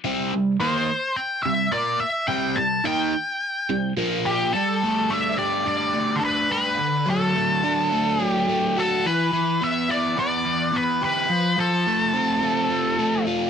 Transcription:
0.04 overdriven electric guitar C3 G3 C4
0.33 overdriven electric guitar C3 G3
0.60 overdriven electric guitar D#3 A#3 D#4, lead electric guitar C5
1.16 lead electric guitar G5
1.43 overdriven electric guitar C3 G3, lead electric guitar E5
1.72 overdriven electric guitar A#3 F4 A#4, lead electric guitar D5
2.00 lead electric guitar E5, muted overdriven electric guitar stroke
2.28 overdriven electric guitar C3 G3 C4, lead electric guitar G5
2.56 overdriven electric guitar C3 G3, lead electric guitar A5
2.84 overdriven electric guitar D#3 A#3 D#4, lead electric guitar G5
3.70 overdriven electric guitar C3 G3
3.97 overdriven electric guitar A#2 F3 A#3
4.26 lead electric guitar G4
4.54 overdriven electric guitar G3, lead electric guitar A4
4.83 overdriven electric guitar A3
5.10 overdriven electric guitar D4, lead electric guitar E5
5.38 overdriven electric guitar G4, lead electric guitar D5
5.66 overdriven electric guitar D4, lead electric guitar D5
5.93 overdriven electric guitar A3
6.16 lead electric guitar A4
6.21 overdriven electric guitar D4
6.25 lead electric guitar B4
6.50 overdriven electric guitar B4, lead electric guitar B4
6.78 overdriven electric guitar D3
7.05 overdriven electric guitar F#3
7.10 lead electric guitar A4
7.35 overdriven electric guitar A3
7.64 overdriven electric guitar D4
7.92 overdriven electric guitar A3
8.19 overdriven electric guitar F#3
8.24 lead electric guitar G4
8.48 overdriven electric guitar A3
8.76 overdriven electric guitar F#4, lead electric guitar A4
9.05 overdriven electric guitar E3, lead electric guitar B4
9.33 overdriven electric guitar E3
9.61 overdriven electric guitar B3, lead electric guitar E5
9.89 overdriven electric guitar E4, lead electric guitar D5
10.17 overdriven electric guitar B3, lead electric guitar D5
10.45 overdriven electric guitar E3
10.73 overdriven electric guitar B3, lead electric guitar B4
11.02 overdriven electric guitar G4, lead electric guitar B4
11.30 overdriven electric guitar F3
11.58 overdriven electric guitar F3, lead electric guitar A4
11.87 overdriven electric guitar A3
12.13 overdriven electric guitar C4
12.43 overdriven electric guitar A3
12.70 overdriven electric guitar F3
12.98 overdriven electric guitar A3
13.27 overdriven electric guitar F4

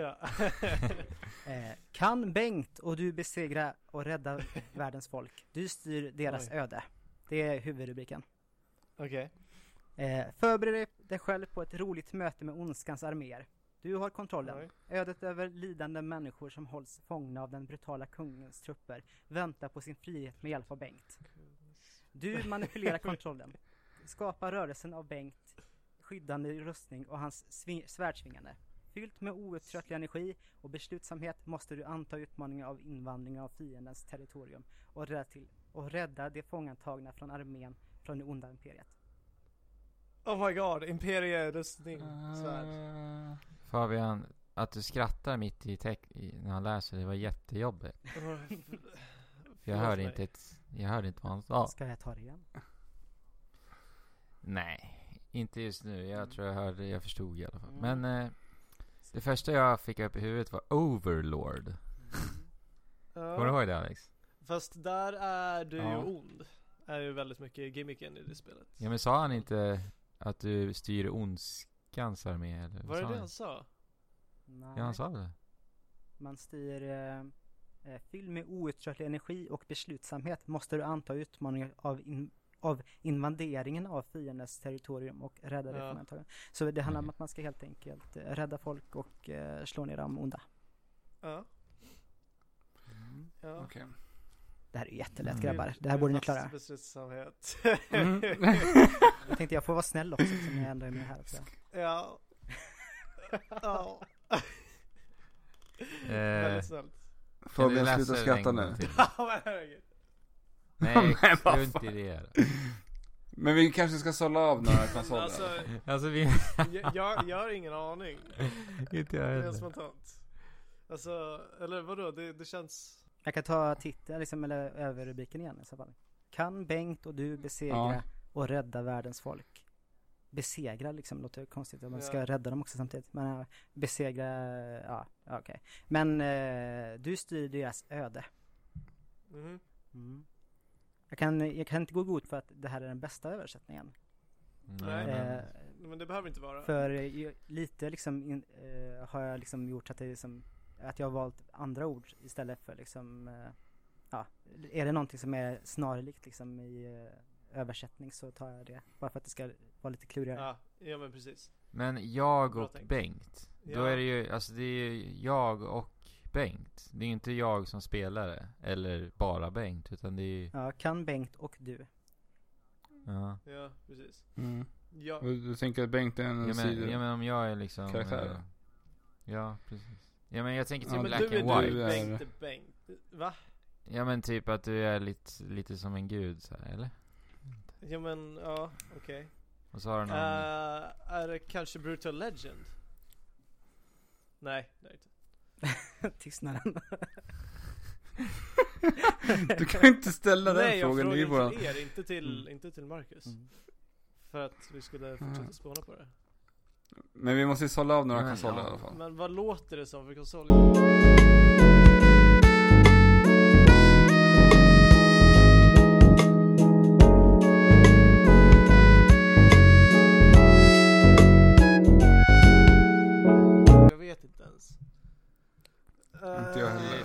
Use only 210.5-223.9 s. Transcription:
Already playing: analog synth bass F#1, tine electric piano F#3 A3 D#4 G#4
210.74 muted trumpet C#5, closed hi-hat
211.01 analog synth bass G#1, tine electric piano F#3 A3 D#4 G#4, cross-stick, closed hi-hat
211.17 cross-stick, closed hi-hat
211.57 analog synth bass F#1, tine electric piano F#3 A3 D#4, muted trumpet B4, closed hi-hat
211.62 tine electric piano B4
211.84 kick, closed hi-hat
212.00 analog synth bass G#1, muted trumpet B4, closed hi-hat
212.42 muted trumpet A4, kick, cross-stick, closed hi-hat
212.68 analog synth bass G#1, closed hi-hat
212.84 analog synth bass F#1, muted trumpet A4, cross-stick, closed hi-hat
213.24 tine electric piano F#3 A3 D#4, muted trumpet C#5, closed hi-hat
213.28 tine electric piano A4
213.51 analog synth bass F1, closed hi-hat
213.66 analog synth bass E1, tine electric piano E3 G#3 D#4, muted trumpet B4, kick, closed hi-hat
213.70 tine electric piano F#4
214.08 muted trumpet D#5, closed hi-hat
214.33 analog synth bass F#1, tine electric piano E3 G#3 D#4, closed hi-hat
214.38 tine electric piano G#4
214.51 analog synth bass F#1, cross-stick, closed hi-hat
214.91 tine electric piano E3 G#3 D#4, kick, closed hi-hat
214.95 tine electric piano G#4
215.18 analog synth bass E1, closed hi-hat
215.34 analog synth bass G#1, closed hi-hat
215.62 cross-stick
215.74 tine electric piano E3 G#3 D#4, kick, cross-stick, closed hi-hat
215.78 tine electric piano G#4
216.01 analog synth bass F#1, kick, closed hi-hat
216.17 cross-stick, closed hi-hat
216.57 tine electric piano E3 G#3 D#4, closed hi-hat
216.62 tine electric piano G#4
216.84 closed hi-hat
216.99 analog synth bass F#1, tine electric piano F#3 A3 D#4 G#4, kick, closed hi-hat
217.41 muted trumpet C#5, closed hi-hat
217.67 analog synth bass G#1, tine electric piano F#3 A3 D#4 A4, cross-stick
217.84 cross-stick, closed hi-hat
218.24 analog synth bass F#1, tine electric piano F#3 A3 D#4 G#4, muted trumpet B4, open hi-hat
218.52 kick
218.66 analog synth bass G#1, muted trumpet B4, closed hi-hat
218.94 cross-stick
219.08 muted trumpet C#5, kick, cross-stick, closed hi-hat
219.37 analog synth bass G#1
219.50 analog synth bass F#1, cross-stick, closed hi-hat
219.91 tine electric piano F#3 A3 D#4, closed hi-hat
219.95 tine electric piano G#4
220.20 analog synth bass F1
220.33 analog synth bass E1, tine electric piano F#3 E4 F#4, muted trumpet E5, kick, closed hi-hat
220.37 tine electric piano G#4
220.74 closed hi-hat
221.01 analog synth bass F#1, tine electric piano F#3 E4 F#4, closed hi-hat
221.05 tine electric piano B4
221.17 analog synth bass F#1, cross-stick, closed hi-hat
221.58 tine electric piano F#3 D#4 E4, muted trumpet G#5, kick, closed hi-hat
221.62 tine electric piano B4
221.84 analog synth bass E1, closed hi-hat
222.00 analog synth bass F#1, muted trumpet F#5, closed hi-hat
222.28 analog synth bass G#1, cross-stick
222.42 analog synth bass F#1, tine electric piano F#3 A3 E4, kick, closed hi-hat
222.46 tine electric piano G4
222.52 tine electric piano G#4
222.68 analog synth bass F#1, kick
223.25 tine electric piano F#3 A3 E4
223.29 tine electric piano G#4
223.66 analog synth bass B1, tine electric piano D#3 A3 C#4, analog synth pad A3 B3 C#5 D#5 G#5, kick, closed hi-hat
223.70 tine electric piano G#4

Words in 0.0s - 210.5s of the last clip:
Ja. Eh, kan Bengt och du besegra och rädda världens folk? Du styr deras Oj. öde. Det är huvudrubriken. Okej. Eh, förbered dig själv på ett roligt möte med ondskans arméer. Du har kontrollen. Oj. Ödet över lidande människor som hålls fångna av den brutala kungens trupper väntar på sin frihet med hjälp av Bengt. Du manipulerar kontrollen. Skapa rörelsen av Bengt, skyddande rustning och hans sving- svärdsvingande. Fyllt med outtröttlig energi och beslutsamhet måste du anta utmaningen av invandringen av fiendens territorium och rädda, till, och rädda de fångantagna från armén från det onda imperiet. Oh my god, Imperie, rustning, Ah. svärd. Fabian, att du skrattar mitt i, i när han läser, det var jättejobbigt. För jag hörde inte ett, jag hörde inte vad han sa. Ska jag ta det igen? Nej, inte just nu. Jag tror jag hörde, jag förstod i alla fall. Mm. Men eh, det första jag fick upp i huvudet var Overlord. Kommer du ihåg det Alex? Fast där är du Ja. ju ond. Är ju väldigt mycket gimmicken i det spelet. Ja men sa han inte att du styr ondskans armé eller? vad Var det det han? sa? Nej. Ja han sa det. Man styr eh, eh, fylld med outtröttlig energi och beslutsamhet måste du anta utmaningen av, in, av invaderingen av fiendens territorium och rädda det Ja. fångantagna. Så det handlar om Okej. att man ska helt enkelt eh, rädda folk och eh, slå ner de onda. Ja. ja. Okej. Det här är jättelätt Mm. grabbar. Det här borde ni klara. Beslutsamhet. Mm. Jag tänkte jag får vara snäll också som jag ändå är med här också. ja. ja. Eh, Väldigt snällt. Fabian, sluta det skratta nu. Nej, strunt i det. Men vi kanske ska sålla av några konsoler. Alltså, Alltså vi... jag, jag, jag har ingen aning. inte jag Det är heller. spontant. Alltså, eller vadå? Det, det känns... Jag kan ta titeln liksom, eller överrubriken igen i så fall. Kan Bengt och du besegra Ja. och rädda världens folk? Besegra liksom låter konstigt att man ska Ja. rädda dem också samtidigt. Men äh, besegra, ja, okej. Men eh, du styr deras öde. Mhm. Mm. Jag, kan, jag kan inte gå god för att det här är den bästa översättningen. Nej. Eh, Men det behöver inte vara. för eh, lite liksom in, eh, har jag liksom gjort att det liksom, att jag har valt andra ord istället för liksom, eh, ja, är det någonting som är snarlikt liksom i översättning så tar jag det. Bara för att det ska vara lite klurigare. Ja, ja men precis. Men jag och. Bengt. Då Ja. är det ju, alltså det är ju jag och Bengt. Det är inte jag som spelare. Eller bara Bengt. Utan det är ju, Ja, kan Bengt och du. ja. Ja, precis. Mm. Ja, du tänker att Bengt är en Ja men, ja men om jag är liksom... Karaktär. eh, Ja, precis. Ja men jag tänker typ Ja, men Black du är and du, White. är- Bengt är Bengt. Va? Ja men typ att du är lite, lite som en gud så här, eller? Ja men, ja, okej. Och så har du någon... Eh, är det kanske Brutal Legend? Nej, det är det inte. Tystnaden. Du kan inte ställa den Nej, jag frågan, är ju frågar bara... till er, inte till, Mm. inte till Marcus. Mm. För att vi skulle fortsätta spåna på det. Men vi måste ju sålla av några Men, konsoler ja. i alla fall. Men vad låter det som för konsol?